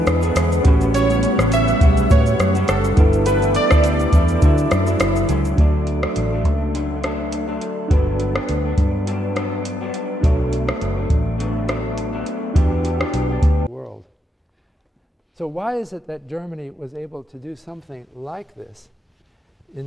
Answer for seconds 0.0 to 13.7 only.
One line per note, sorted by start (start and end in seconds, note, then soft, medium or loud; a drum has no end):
0.00 0.61 D3 medium
0.00 0.22 E3 medium
0.00 0.63 G#3 medium
0.00 0.23 B3 medium
0.00 4.38 B3 medium
0.00 0.22 D4 medium
0.00 0.60 D4 medium
0.00 0.61 E4 medium
0.00 0.61 F#4 medium
0.00 0.21 G#4 medium
0.00 0.61 G#4 medium
0.00 0.61 B4 medium
0.00 0.62 B4 medium
0.06 0.30 E2 medium
0.06 cross-stick medium
0.06 closed hi-hat soft
0.06 shaker medium
0.06 shaker soft
0.22 0.66 B3 medium
0.22 0.65 D4 medium
0.22 0.65 G#4 medium
0.22 shaker soft
0.22 shaker medium
0.35 0.59 E2 medium
0.35 cross-stick medium
0.35 closed hi-hat loud
0.35 shaker medium
0.52 shaker medium
0.63 1.24 A1 loud
0.63 0.92 A2 medium
0.63 2.95 C#3 medium
0.63 2.95 G3 medium
0.63 0.93 G3 medium
0.63 2.06 C#4 medium
0.63 0.94 C#4 medium
0.63 2.07 F#4 medium
0.63 2.08 G4 medium
0.63 2.95 F#5 loud
0.63 kick loud
0.63 closed hi-hat medium
0.63 shaker medium
0.67 0.94 F#4 medium
0.67 2.08 B4 loud
0.81 shaker medium
0.81 shaker soft
0.93 1.39 A2 medium
0.93 1.38 G3 medium
0.93 1.38 C#4 medium
0.93 1.37 F#4 medium
0.93 1.54 C#5 loud
0.93 closed hi-hat medium
0.93 shaker medium
0.96 shaker medium
1.10 shaker soft
1.12 shaker soft
1.23 closed hi-hat medium
1.23 shaker medium
1.38 1.72 A1 medium
1.38 1.80 A2 medium
1.38 1.81 G3 medium
1.38 1.81 C#4 medium
1.38 1.81 F#4 medium
1.38 cross-stick medium
1.38 shaker medium
1.52 closed hi-hat medium
1.52 shaker medium
1.53 2.12 E5 loud
1.53 shaker medium
1.68 shaker soft
1.68 shaker medium
1.81 2.04 B1 medium
1.81 2.08 A2 medium
1.81 2.09 G3 medium
1.81 2.10 C#4 medium
1.81 2.10 F#4 medium
1.81 kick medium
1.81 closed hi-hat medium
1.81 shaker medium
1.97 shaker medium
1.97 shaker soft
2.09 2.55 A2 medium
2.09 2.34 A2 loud
2.09 2.55 G3 medium
2.09 2.96 C#4 soft
2.09 2.55 C#4 medium
2.09 2.97 F#4 soft
2.09 2.54 F#4 medium
2.09 2.97 G4 soft
2.09 2.98 B4 medium
2.09 2.70 C#5 medium
2.09 kick medium
2.09 closed hi-hat medium
2.09 shaker medium
2.26 shaker medium
2.26 shaker soft
2.39 2.62 F#2 medium
2.39 cross-stick medium
2.39 closed hi-hat soft
2.39 shaker soft
2.39 shaker medium
2.55 2.95 G3 soft
2.55 2.97 C#4 soft
2.55 2.97 F#4 medium
2.55 shaker medium
2.55 shaker soft
2.68 2.92 F#1 loud
2.68 3.28 A4 medium
2.68 cross-stick medium
2.68 closed hi-hat medium
2.68 shaker medium
2.84 shaker medium
2.95 3.56 G1 loud
2.95 4.41 E3 medium
2.95 3.25 G3 medium
2.95 4.41 A3 medium
2.95 3.26 B3 medium
2.95 4.38 D4 medium
2.95 4.39 E4 medium
2.95 3.26 E4 medium
2.95 4.41 G4 medium
2.95 4.40 A4 medium
2.95 kick loud
2.95 closed hi-hat medium
2.95 shaker medium
2.99 3.27 A4 medium
2.99 4.41 B4 medium
3.13 shaker soft
3.13 shaker medium
3.26 3.71 G3 medium
3.26 3.71 B3 medium
3.26 3.70 E4 medium
3.26 3.53 B4 medium
3.26 closed hi-hat medium
3.26 shaker medium
3.28 3.70 A4 medium
3.28 shaker medium
3.42 shaker medium
3.44 shaker soft
3.55 5.26 D5 medium
3.55 closed hi-hat medium
3.55 shaker medium
3.71 4.05 D2 medium
3.71 4.12 G3 medium
3.71 4.12 B3 medium
3.71 4.13 E4 medium
3.71 4.13 A4 medium
3.71 kick medium
3.71 cross-stick loud
3.71 shaker medium
3.84 closed hi-hat medium
3.84 shaker medium
3.85 shaker medium
3.99 shaker soft
3.99 shaker medium
4.13 4.36 E2 loud
4.13 4.42 G3 medium
4.13 4.42 B3 medium
4.13 4.43 E4 medium
4.13 4.43 A4 medium
4.13 kick medium
4.13 closed hi-hat medium
4.13 shaker medium
4.28 shaker medium
4.28 shaker soft
4.40 5.57 D3 medium
4.40 4.87 D3 medium
4.40 4.66 D3 medium
4.40 5.57 F#3 medium
4.40 4.87 F#3 medium
4.40 5.57 D4 medium
4.40 5.55 E4 medium
4.40 5.57 E4 medium
4.40 5.56 F#4 medium
4.40 5.57 A4 medium
4.40 kick medium
4.40 closed hi-hat medium
4.40 shaker medium
4.45 4.85 E4 medium
4.45 5.57 E5 medium
4.58 shaker medium
4.58 shaker soft
4.71 4.95 F#2 medium
4.71 cross-stick medium
4.71 closed hi-hat soft
4.71 shaker soft
4.71 shaker medium
4.86 5.28 F#3 soft
4.86 5.29 E4 medium
4.86 shaker soft
4.86 shaker medium
5.00 5.23 F#1 medium
5.00 cross-stick loud
5.00 closed hi-hat medium
5.00 shaker medium
5.16 shaker medium
5.28 5.52 C#2 medium
5.28 5.56 D3 medium
5.28 5.57 F#3 medium
5.28 5.58 C#4 medium
5.28 5.59 E4 medium
5.28 closed hi-hat medium
5.28 shaker medium
5.28 shaker soft
5.45 shaker soft
5.45 shaker medium
5.56 6.05 D2 loud
5.56 6.02 D3 medium
5.56 6.02 F#3 medium
5.56 6.02 A3 medium
5.56 7.85 D4 medium
5.56 6.01 D4 medium
5.56 7.86 F#4 medium
5.56 7.87 A4 medium
5.56 kick loud
5.56 closed hi-hat medium
5.61 7.88 D5 medium
5.87 closed hi-hat soft
6.02 6.32 D3 medium
6.02 6.32 F#3 medium
6.02 6.32 A3 medium
6.02 6.31 D4 medium
6.02 cross-stick medium
6.16 6.45 A1 medium
6.16 closed hi-hat medium
6.32 6.74 F#3 soft
6.32 6.74 A3 soft
6.32 6.74 D4 medium
6.45 7.57 C#2 medium
6.45 kick medium
6.45 closed hi-hat medium
6.74 7.03 D3 medium
6.74 7.02 F#3 medium
6.74 7.03 A3 medium
6.74 7.04 D4 medium
6.74 closed hi-hat medium
7.04 7.47 F#3 medium
7.04 7.47 A3 medium
7.04 7.46 D4 medium
7.04 cross-stick medium
7.04 closed hi-hat soft
7.32 closed hi-hat medium
7.48 7.91 D3 medium
7.48 7.89 F#3 medium
7.48 7.90 A3 medium
7.48 7.90 D4 medium
7.61 closed hi-hat medium
7.88 8.37 G1 loud
7.88 8.35 G2 medium
7.88 8.34 F#3 medium
7.88 8.34 B3 medium
7.88 10.18 D4 medium
7.88 8.33 D4 medium
7.88 10.19 F#4 medium
7.88 10.20 A4 medium
7.88 kick loud
7.88 closed hi-hat medium
7.93 10.20 B4 medium
8.20 closed hi-hat soft
8.35 8.65 G2 medium
8.35 8.65 F#3 medium
8.35 8.64 B3 medium
8.35 8.63 D4 medium
8.35 cross-stick medium
8.49 8.72 D2 medium
8.49 closed hi-hat medium
8.64 9.06 F#3 soft
8.64 9.06 B3 soft
8.64 9.07 D4 medium
8.78 9.90 G2 medium
8.78 kick medium
8.78 closed hi-hat medium
9.06 9.34 G2 medium
9.06 9.35 F#3 medium
9.06 9.35 B3 medium
9.06 9.36 D4 medium
9.06 closed hi-hat medium
9.35 9.81 G2 medium
9.35 9.81 F#3 medium
9.35 9.80 B3 medium
9.35 9.79 D4 medium
9.35 cross-stick medium
9.35 closed hi-hat soft
9.65 closed hi-hat medium
9.81 10.24 G2 medium
9.81 10.22 F#3 medium
9.81 10.23 B3 medium
9.81 10.23 D4 medium
9.94 closed hi-hat medium
10.21 10.70 B1 loud
10.21 10.67 B2 medium
10.21 10.67 F#3 medium
10.21 10.66 A3 medium
10.21 12.51 D4 medium
10.21 10.66 D4 medium
10.21 12.52 F#4 medium
10.21 12.52 A4 medium
10.21 kick medium
10.21 closed hi-hat medium
10.26 12.53 C#5 medium
10.53 closed hi-hat soft
10.67 10.97 B2 medium
10.67 10.97 F#3 medium
10.67 10.96 A3 medium
10.67 10.95 D4 medium
10.67 cross-stick medium
10.81 11.05 F#1 medium
10.81 closed hi-hat medium
10.96 11.38 F#3 soft
10.96 11.38 A3 medium
10.96 11.39 D4 medium
11.10 12.23 A1 medium
11.10 kick medium
11.10 closed hi-hat soft
11.38 11.66 B2 medium
11.38 11.67 F#3 medium
11.38 11.68 A3 medium
11.38 11.68 D4 medium
11.38 closed hi-hat medium
11.68 12.13 B2 medium
11.68 12.13 F#3 medium
11.68 12.12 A3 medium
11.68 12.11 D4 medium
11.68 cross-stick medium
11.68 closed hi-hat soft
11.98 closed hi-hat medium
12.13 12.56 B2 medium
12.13 12.54 F#3 medium
12.13 12.55 A3 medium
12.13 12.55 D4 medium
12.26 closed hi-hat medium
12.54 13.02 E2 medium
12.54 13.00 E3 medium
12.54 13.00 B3 medium
12.54 13.67 D4 medium
12.54 13.00 D4 medium
12.54 13.67 F#4 medium
12.54 12.99 G4 medium
12.54 13.67 G4 medium
12.54 kick loud
12.54 closed hi-hat medium
12.59 13.67 B4 medium
12.85 closed hi-hat medium
13.00 13.30 E3 medium
13.00 13.30 B3 medium
13.00 13.29 D4 medium
13.00 13.28 G4 medium
13.00 cross-stick medium
13.14 13.37 B1 medium
13.14 closed hi-hat medium
13.29 13.67 B3 soft
13.29 13.67 D4 medium
13.29 13.67 G4 medium
13.42 13.67 D2 loud
13.42 kick medium
13.42 closed hi-hat medium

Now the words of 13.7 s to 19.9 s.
world. So why is it that Germany was able to do something like this? in